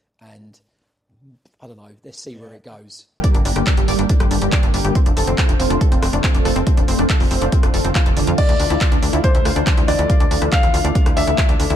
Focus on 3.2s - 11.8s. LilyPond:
<<
  \new Staff \with { instrumentName = "Grand piano" } { \time 4/4 \key d \minor \tempo 4 = 140 r1 | r1 | r1 | d''2 c''4. d''8~ |
d''4 f''4. e''4. | }
  \new Staff \with { instrumentName = "Synth pluck" } { \time 4/4 \key d \minor d''16 d'16 d'16 g'16 d'16 g'16 d''16 d'16 d'16 g'16 d'16 g'16 d''16 d'16 d'16 g'16 | c'16 d'16 a'16 c'16 c'16 d'16 c'16 d'16 a'16 c'16 c'16 d'16 c'16 d'16 a'16 c'16 | c'16 d'16 c'16 d'16 a'16 c'16 c'16 d'16 c'16 d'16 a'16 c'16 f'16 a'16 d'16 f'16 | d'16 e'16 d'16 e'16 f'16 d'16 d'16 e'16 d'16 e'16 f'16 d'16 d'16 e'16 d'16 e'16 |
f'16 d'16 d'16 e'16 d'16 e'16 f'16 d'16 d'16 e'16 d'16 e'16 f'16 d'16 d'16 e'16 | }
  \new Staff \with { instrumentName = "Analog synth pad" } { \time 4/4 \key d \minor <d g bes g'>8 <d g bes g'>8 <d g bes g'>8 <d g bes g'>8 <d g bes g'>16 <d g bes g'>8 <d g bes g'>8 <d g bes g'>8 <d g bes g'>16 | <d a c' f'>8 <d a c' f'>8 <d a c' f'>8 <d a c' f'>8 <d a c' f'>16 <d a c' f'>8 <d a c' f'>8 <d a c' f'>8 <d a c' f'>16 | <d a c' f'>8 <d a c' f'>8 <d a c' f'>8 <d a c' f'>8 <d a c' f'>16 <d a c' f'>8 <d a c' f'>8 <d a c' f'>8 <d a c' f'>16 | <e a d' f'>8 <e a d' f'>8 <e a d' f'>8 <e a d' f'>8 <e a d' f'>16 <e a d' f'>8 <e a d' f'>8 <e a d' f'>8 <e a d' f'>16 |
<e a d' f'>8 <e a d' f'>8 <e a d' f'>8 <e a d' f'>8 <e a d' f'>16 <e a d' f'>8 <e a d' f'>8 <e a d' f'>8 <e a d' f'>16 | }
  \new Staff \with { instrumentName = "Analog synth bass" } { \clef bass \time 4/4 \key d \minor r16 g,,16 g,,16 g,,16 r16 g,,16 g,,16 g,,16 r16 g,,16 g,,16 g,,16 r16 g,,16 g,,16 g,,16 | r16 f,,16 f,,16 f,,16 r16 f,,16 f,,16 f,,16 r16 f,,16 f,,16 f,,16 r16 f,,16 f,,16 f,,16 | r16 f,,16 f,,16 f,,16 r16 f,,16 f,,16 f,,16 r16 f,,16 f,,16 f,,16 r16 f,,16 f,,16 f,16 | r16 d,16 d,16 d,16 r16 d,16 d,16 d,16 r16 d,16 d,16 d,16 r16 d,16 d,16 d,16 |
r16 d,16 d,16 d,16 r16 d,16 d,16 d,16 r16 d,16 d,16 d,16 r16 d,16 d,16 d,16 | }
  \new DrumStaff \with { instrumentName = "Drums" } \drummode { \time 4/4 <hh bd>16 hh16 hho16 <hh ss>16 <hc hh bd>16 hh16 hho16 hh16 <hh bd>16 <hh ss>16 hho16 hh16 <hc hh bd>16 hh16 hho16 hh16 | <hh bd>16 hh16 hho16 hh16 <hc hh bd>16 hh16 hho16 hh16 <hh bd>16 hh16 <hho ss>16 hh16 <hc hh bd>16 hh16 <hho ss>16 hh16 | <hh bd>16 hh16 hho16 <hh ss>16 <hc hh bd>16 hho16 hho16 hh16 <hh bd>16 <hh ss>16 hho16 hh16 <hc hh bd>16 hh16 hho16 hh16 | <cymc hh bd>16 hh16 hho16 hh16 <hc hh bd>16 hh16 hho16 hh16 <hh bd>16 hh16 <hho ss>16 hh16 <hc hh bd>16 hh16 <hho ss>16 hh16 |
<hh bd>16 hh16 hho16 <hh ss>16 <hc hh bd>16 hh16 hho16 hh16 <hh bd>16 <hh ss>16 hho16 hh16 <hc hh bd>16 hh16 hho16 hh16 | }
>>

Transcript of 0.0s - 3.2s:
and I don't know. Let's see where it goes.